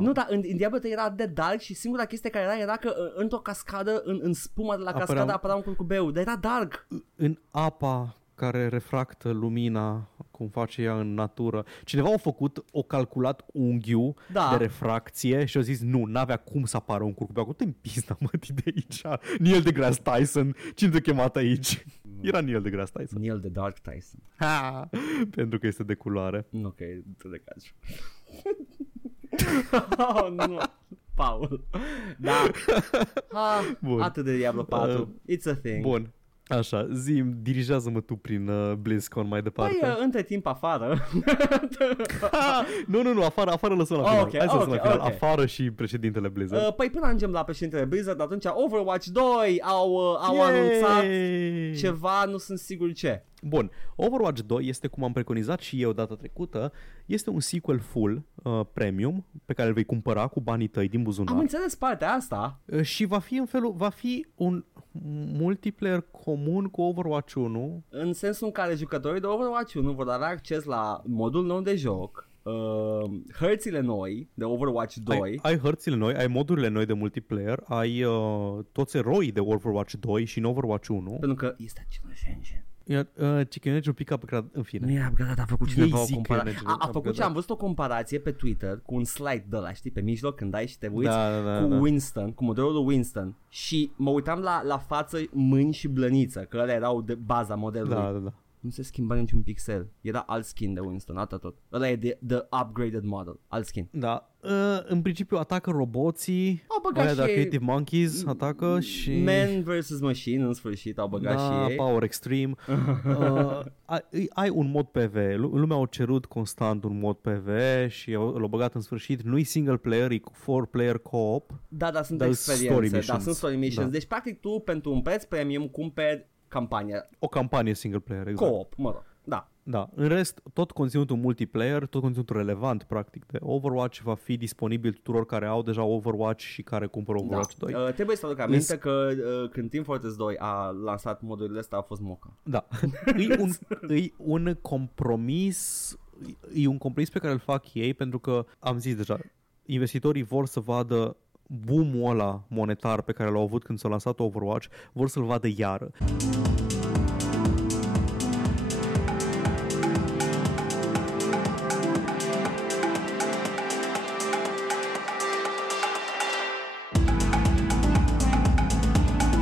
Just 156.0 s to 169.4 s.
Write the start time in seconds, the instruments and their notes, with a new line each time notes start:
Already playing: analog synth pad A2 C3 E3 A3 B3, synth drone A2 A3, ambient pad A3 D4 G4 E5
156.08 synth arpeggio sound E4, closed hi-hat
156.20 synth arpeggio sound A3, analog polysynth C4, open hi-hat
156.33 synth arpeggio sound G3, closed hi-hat
156.45 synth arpeggio sound E4, kick, closed hi-hat
156.58 synth arpeggio sound A3, closed hi-hat
156.70 analog synth pad C3 A3 B3, synth arpeggio sound G3, open hi-hat
156.83 synth arpeggio sound E4, closed hi-hat
156.95 analog synth pad C3 A3 B3, synth arpeggio sound A3, analog polysynth D4, kick, closed hi-hat
157.08 synth arpeggio sound G3, closed hi-hat
157.20 synth arpeggio sound E4, open hi-hat
157.33 synth arpeggio sound A3, analog polysynth E4, closed hi-hat
157.45 synth arpeggio sound G3, kick, closed hi-hat
157.58 synth arpeggio sound E4, closed hi-hat
157.70 synth arpeggio sound A3, open hi-hat
157.83 synth arpeggio sound G3, closed hi-hat
157.95 synth arpeggio sound E4, kick, closed hi-hat
158.08 synth arpeggio sound A3, closed hi-hat
158.20 analog synth pad C3 A3 B3, synth arpeggio sound G3, analog polysynth B3, open hi-hat
158.33 synth arpeggio sound E4, closed hi-hat
158.45 synth arpeggio sound A3, kick, closed hi-hat
158.58 synth arpeggio sound G3, closed hi-hat
158.70 analog synth pad C3 A3 B3, synth arpeggio sound E4, open hi-hat
158.83 synth arpeggio sound A3, closed hi-hat
158.95 analog synth pad D3 E3 C4, synth arpeggio sound G3, ambient pad A3, analog polysynth G4, kick, closed hi-hat, mid tom
159.08 synth arpeggio sound A3, closed hi-hat, low woodblock
159.20 synth arpeggio sound A3, open hi-hat
159.30 synth arpeggio sound G3, ambient pad D4, closed hi-hat
159.45 synth arpeggio sound A3, analog polysynth G4, kick, closed hi-hat, mid tom, low woodblock
159.58 synth arpeggio sound A3, closed hi-hat
159.70 synth arpeggio sound G3, open hi-hat
159.83 synth arpeggio sound A3, analog polysynth E4, closed hi-hat, low woodblock
159.95 analog synth pad D3 E3 C4, synth arpeggio sound G3, analog polysynth G4, ambient pad G4 E5, kick, closed hi-hat, mid tom
160.08 closed hi-hat
160.16 ambient pad C5
160.20 synth arpeggio sound A3, open hi-hat, low woodblock
160.33 synth arpeggio sound G3, closed hi-hat
160.45 synth arpeggio sound A3, analog polysynth G4, kick, closed hi-hat, mid tom
160.58 synth arpeggio sound A3, closed hi-hat, low woodblock
160.70 synth arpeggio sound G3, open hi-hat
160.83 synth arpeggio sound A3, analog polysynth E4, closed hi-hat
160.95 analog synth pad D3 E3 C4, synth arpeggio sound G3, analog polysynth G4, kick, closed hi-hat, mid tom, low woodblock
161.08 synth arpeggio sound A3, closed hi-hat
161.20 synth arpeggio sound A3, open hi-hat
161.33 synth arpeggio sound G3, closed hi-hat, low woodblock
161.45 synth arpeggio sound A3, analog polysynth G4, kick, closed hi-hat, mid tom
161.58 synth arpeggio sound A3, closed hi-hat
161.70 synth arpeggio sound G3, open hi-hat, low woodblock
161.83 synth arpeggio sound A3, analog polysynth E4, closed hi-hat
161.95 analog synth pad D3 E3 C4, synth arpeggio sound G3, analog polysynth G4, kick, closed hi-hat, mid tom
162.08 synth arpeggio sound A3, closed hi-hat, low woodblock
162.20 synth arpeggio sound A3, open hi-hat
162.33 synth arpeggio sound G3, closed hi-hat
162.45 synth arpeggio sound A3, analog polysynth G4, kick, closed hi-hat, mid tom, low woodblock
162.58 synth arpeggio sound A3, closed hi-hat
162.70 synth arpeggio sound G3, open hi-hat
162.83 synth arpeggio sound A3, analog polysynth E4, closed hi-hat, low woodblock
162.95 analog synth pad D3 E3 C4, synth arpeggio sound G3, analog polysynth G4, kick, closed hi-hat, mid tom
163.08 synth arpeggio sound A3, closed hi-hat
163.20 synth arpeggio sound A3, open hi-hat, mid tom, low woodblock
163.33 synth arpeggio sound G3, closed hi-hat
163.45 analog synth pad D3 E3 C4, synth arpeggio sound G3, analog polysynth G4, kick, closed hi-hat, mid tom
163.58 synth arpeggio sound A3, closed hi-hat, low woodblock
163.70 synth arpeggio sound A3, open hi-hat, mid tom
163.83 synth arpeggio sound G3, closed hi-hat
163.95 analog synth pad D3 E3 C4, synth arpeggio sound G3, analog polysynth G4, kick, closed hi-hat, mid tom, low woodblock
164.08 synth arpeggio sound A3, closed hi-hat
164.20 synth arpeggio sound A3, open hi-hat, mid tom
164.33 synth arpeggio sound G3, closed hi-hat, low woodblock
164.45 analog synth pad D3 E3 C4, synth arpeggio sound G3, analog polysynth G4, kick, closed hi-hat, mid tom
164.58 closed hi-hat
164.70 synth arpeggio sound A3, open hi-hat, mid tom, low woodblock
164.83 synth arpeggio sound G3, closed hi-hat
164.95 analog synth pad D3 E3 C4, synth arpeggio sound G3, analog polysynth G4, kick, closed hi-hat, mid tom
165.08 synth arpeggio sound A3, closed hi-hat, mid tom, low woodblock
165.20 analog synth pad D3 E3 C4, synth arpeggio sound G3, analog polysynth G4, open hi-hat, mid tom
165.33 synth arpeggio sound A3, closed hi-hat, mid tom
165.45 analog synth pad D3 E3 C4, synth arpeggio sound G3, analog polysynth G4, kick, closed hi-hat, mid tom, low woodblock
165.58 synth arpeggio sound A3, closed hi-hat, mid tom
165.70 analog synth pad D3 E3 C4, synth arpeggio sound G3, analog polysynth G4, open hi-hat, mid tom
165.83 synth arpeggio sound A3, closed hi-hat, mid tom, low woodblock
165.95 analog synth pad D3 E3 C4, synth arpeggio sound G3, analog polysynth G4, kick, closed hi-hat, mid tom
166.02 mid tom
166.08 synth arpeggio sound A3, closed hi-hat, mid tom
166.14 mid tom
166.20 analog synth pad D3 E3 C4, synth arpeggio sound G3, analog polysynth G4, open hi-hat, mid tom, low woodblock
166.27 mid tom
166.33 synth arpeggio sound A3, closed hi-hat, mid tom
166.39 mid tom
166.95 analog synth pad C3 A3 B3, synth arpeggio sound A3, analog polysynth E4, kick, closed hi-hat
167.08 analog synth bass A1, synth arpeggio sound G3, closed hi-hat, low woodblock
167.20 analog synth bass G1, synth arpeggio sound A3, open hi-hat
167.33 analog synth bass A1, synth arpeggio sound A3, closed hi-hat, low woodblock
167.45 synth arpeggio sound G3, analog polysynth E4, kick, closed hi-hat
167.58 analog synth bass A1, synth arpeggio sound A3, closed hi-hat
167.70 analog synth bass A1, synth arpeggio sound A3, open hi-hat, low woodblock
167.83 analog synth bass A1, synth arpeggio sound G3, analog polysynth D4, closed hi-hat
167.95 synth arpeggio sound A3, kick, closed hi-hat, low woodblock
168.08 analog synth bass A1, synth arpeggio sound A3, closed hi-hat
168.20 analog synth bass A1, synth arpeggio sound G3, analog polysynth C4, open hi-hat
168.33 analog synth bass A1, synth arpeggio sound A3, closed hi-hat, low woodblock
168.45 synth arpeggio sound A3, kick, closed hi-hat
168.58 analog synth bass A1, synth arpeggio sound G3, closed hi-hat, low woodblock
168.70 analog synth bass A1, analog synth pad C3 A3 B3, synth arpeggio sound A3, open hi-hat
168.83 analog synth bass A1, synth arpeggio sound A3, closed hi-hat
168.95 analog synth pad C3 A3 B3, synth arpeggio sound G3, analog polysynth D4, kick, closed hi-hat, low woodblock
169.08 analog synth bass A1, synth arpeggio sound A3, closed hi-hat
169.20 analog synth bass A1, synth arpeggio sound A3, open hi-hat, low woodblock
169.33 analog synth bass A1, synth arpeggio sound G3, analog polysynth E4, closed hi-hat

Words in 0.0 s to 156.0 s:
Nu, dar în, în Diablo 3 era de dark și singura chestie care era era că uh, într-o cascadă, în, în spuma de la Apărea cascadă un- apărea un curcubeu, dar era dark. În apa care refractă lumina cum face ea în natură. Cineva a făcut, o calculat unghiul Da. de refracție și a zis nu, n-avea cum să apară un curcubeu. Acum te pizda, mă, de aici. Neil deGrasse Tyson. Cine te-a chemat aici? Era Neil deGrasse Tyson. Neil the Dark Tyson. Ha! Pentru că este de culoare. Nu că e de caz. oh, nu. Paul. Da. Ha, Bun. atât de Diablo 4. Uh, It's a thing. Bun. Așa, zi dirigează-mă tu prin uh, BlizzCon mai departe. Păi, uh, între timp afară. Ha! nu, nu, nu, afară, afară lăsăm la Oh, final. ok, Hai să lăsăm ok, la final. ok. Afară și președintele Blizzard. Uh, păi până ajungem la președintele Blizzard, atunci Overwatch 2 au, uh, au Yay! anunțat ceva, nu sunt sigur ce. Bun, Overwatch 2 este, cum am preconizat și eu data trecută, este un sequel full uh, premium pe care îl vei cumpăra cu banii tăi din buzunar Am înțeles partea asta. Uh, și va fi în felul, va fi un multiplayer comun cu Overwatch 1 În sensul în care jucătorii de Overwatch 1 vor avea acces la modul nou de joc, uh, hărțile noi de Overwatch 2. ai, ai hărțile noi, ai modurile noi de multiplayer, ai uh, toți eroii de Overwatch 2 și în Overwatch 1 Pentru că este același engine. Iar uh, Chicken Edge un pic upgrade, în fine Nu e upgradat, a făcut Ei cineva o zic că comparație. e A, a făcut upgradat. ce am văzut o comparație pe Twitter cu un slide de la, știi, pe mijloc când dai și te uiți Da, da, da, cu da. Winston, cu modelul lui Winston și mă uitam la, la față, mâini și blăniță, că ăla erau de baza modelului. Da, da, da Nu se schimba niciun pixel. Era alt skin de Winston, atât tot. Ăla e de, the upgraded model, alt skin. Da, uh, în principiu atacă roboții Au băgat Aia de și ei- Creative Monkeys atacă și Man vs. Machine, în sfârșit, au băgat da, și ei. Power Extreme. uh, ai, ai un mod PV. Lu- Lumea a cerut constant un mod PV și au- l-au băgat în sfârșit. Nu-i single player, e cu four player co-op. Da, da, sunt Dar experiențe, story da, missions. sunt story missions. Da. Deci, practic, tu, pentru un preț premium, cumperi campania O campanie single player, exact. co-op, mă rog. Da. Da. În rest, tot conținutul multiplayer, tot conținutul relevant, practic, de Overwatch va fi disponibil tuturor care au deja Overwatch și care cumpără Overwatch 2. Uh, trebuie să aduc aminte că uh, când Team Fortress 2 a lansat modurile astea a fost moca. Da. e, un, e un compromis e un compromis pe care îl fac ei pentru că am zis deja investitorii vor să vadă boom-ul ăla monetar pe care l-au avut când s-a lansat Overwatch, vor să-l vadă iară.